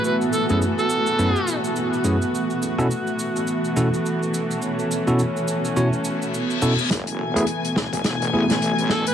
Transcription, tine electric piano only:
X:1
M:4/4
L:1/16
Q:"Swing 16ths" 1/4=105
K:F#m
V:1 name="Tine electric piano"
z3 [F,,A,B,CEG] z4 [F,,A,B,CEB] z4 z [F,,A,B,CEG] z | z3 [B,,CEFA] z6 [B,,CEFA] z4 z | z3 [B,,CEFA] z4 [B,,CEFc] z4 z [B,,CEFA] z | z3 [A,B,EG] z6 [A,B,EG] z4 z |]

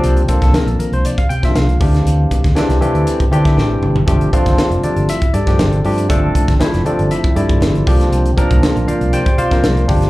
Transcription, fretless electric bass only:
X:1
M:4/4
L:1/16
Q:1/4=119
K:Gdor
V:1 name="Fretless electric bass" clef=bass
C,,2 z C,, z B,,, z C,, z2 C,2 C,,2 D,,2 | D,,2 z D,, z C,, z D,, z2 D,2 A,,,2 G,,,2 | G,,,2 z G,,, z F,,, z G,,, z2 G,,2 G,,,2 G,,2 | G,,,2 z G,,, z F,,, z G,,, z2 G,,2 G,,,2 C,,2 |
C,,2 z C,, z B,,, z C,, z2 C,2 C,,2 G,,,2 |]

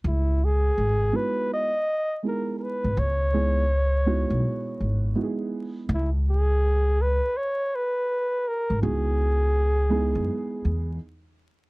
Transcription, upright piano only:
X:1
M:4/4
L:1/8
Q:"Swing 16ths" 1/4=82
K:C#dor
V:1 name="Upright piano"
z3 [G,B,DEF] z2 [G,B,DEG]2- | [G,B,DEG] [G,B,DEG] z [G,B,DEF]3 [G,B,DEFG]2 | z8 | [G,B,DEF]3 [G,B,DEG]3 z2 |]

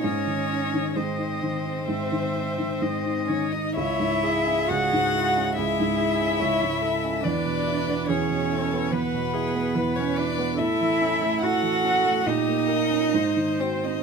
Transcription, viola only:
X:1
M:4/4
L:1/8
Q:1/4=70
K:C#m
V:1 name="Viola"
d2 d2 e2 d2 | c G3 G2 c A | B2 G A B G B2 | A2 A2 =G ^A ^B2 |]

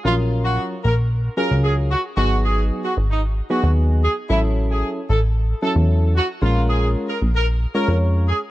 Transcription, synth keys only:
X:1
M:4/4
L:1/8
Q:1/4=113
K:G#dor
V:1 name="Synth keys"
[F,CEA]3 z2 [F,CEG]2 z | [F,B,DG]3 z2 [F,B,DG]2 z | [F,C=E=A]3 z2 [F,CEA]2 z | [G,CEA]3 z2 [G,CEc]2 z |]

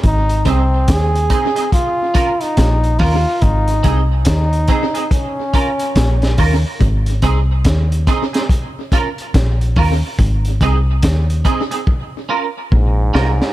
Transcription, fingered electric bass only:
X:1
M:4/4
L:1/16
Q:"Swing 16ths" 1/4=71
K:Ab
V:1 name="Fingered electric bass" clef=bass
A,,,2 C,,2 E,,2 z6 B,,,2 E,, z | A,,,2 C,,2 E,,2 z6 B,,,2 E,, z | A,,,2 C,,2 E,,2 z6 B,,,2 E,, z | A,,,2 C,,2 E,,2 z6 B,,,2 C,, z |]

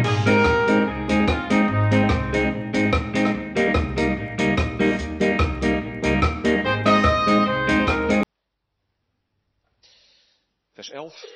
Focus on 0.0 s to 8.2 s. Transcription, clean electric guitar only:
X:1
M:4/4
L:1/8
Q:"Swing" 1/4=146
K:Ab
V:1 name="Clean electric guitar"
z [A,CE] z [A,CE] z [A,CE] z [A,CE] | z [A,CE] z [A,CE] z [A,CE] z [A,CE] | z [G,B,E] z [G,B,E] z [G,B,E] z [G,B,E] | z [G,B,E] z [G,B,E] z [G,B,E] z [G,B,E] |
z [A,CE] z [A,CE] z [A,CE] z [A,CE] |]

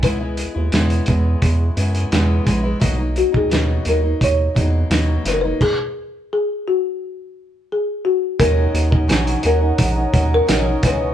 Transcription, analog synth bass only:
X:1
M:4/4
L:1/16
Q:1/4=86
K:D#phr
V:1 name="Analog synth bass" clef=bass
C,,3 D,, E,,2 E,,2 E,,2 F,,2 E,,2 A,,,2 | B,,,3 C,, D,,2 D,,2 D,,2 E,,2 D,,2 F,,,2 | z16 | D,,2 D,,2 A,,,2 D,,2 A,,,2 D,,2 A,,,2 C,,2 |]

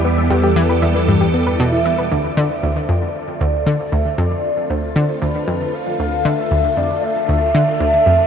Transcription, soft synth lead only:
X:1
M:4/4
L:1/8
Q:1/4=116
K:Ddor
V:1 name="Soft synth lead"
z6 e2 | d2 c d4 e | d2 c2 B2 f2 | e2 d e3 e2 |]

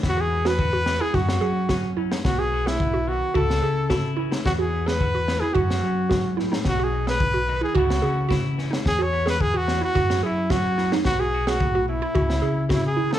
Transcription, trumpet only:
X:1
M:4/4
L:1/16
Q:1/4=109
K:E
V:1 name="Trumpet"
F G2 B4 G F6 z2 | F G2 E3 F2 A6 z2 | F G2 B4 G F6 z2 | F G2 B4 G F6 z2 |
G c2 B G F2 F3 E2 F3 z | F G2 F3 E6 E G2 A |]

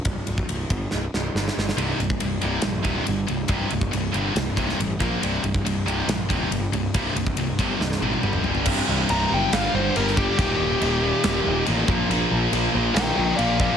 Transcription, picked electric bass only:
X:1
M:4/4
L:1/8
Q:1/4=139
K:Cm
V:1 name="Picked electric bass" clef=bass
C,,, C,,, C,,, G,,, C,,, C,,, G,,, G,,, | C,,, C,,, C,,, C,,, B,,, E,,, G,,, C,,, | C,,, C,,, C,,, G,,, C,,, C,,, =A,,, B,,, | C,,, C,,, C,,, C,,, B,,, E,,, G,,, C,,, |
C,,, C,,, C,,, G,,, C,,, A,,, G,,, G,,, | C,,, C,,, C,,, ^F,,, G,,, G,,, G,,,2 | E,,, E,,, E,,,2 E,,, E,,, =A,,, B,,, | B,,, B,,, B,,, B,,, B,,, B,,, B,,,2 |]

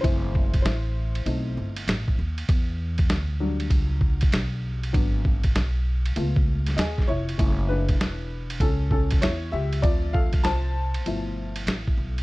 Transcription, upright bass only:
X:1
M:4/4
L:1/8
Q:"Swing 16ths" 1/4=98
K:F#phr
V:1 name="Upright bass" clef=bass
F,,,2 A,,,2 B,,, G,,, A,,, ^D,, | E,,2 D,,2 C,,2 B,,,2 | ^G,,,2 B,,,2 C,,2 ^D,, ^E,,, | F,,,2 E,,,2 C,,2 E,, C,, |
D,,2 =C,,2 G,,,2 A,,, B,,, |]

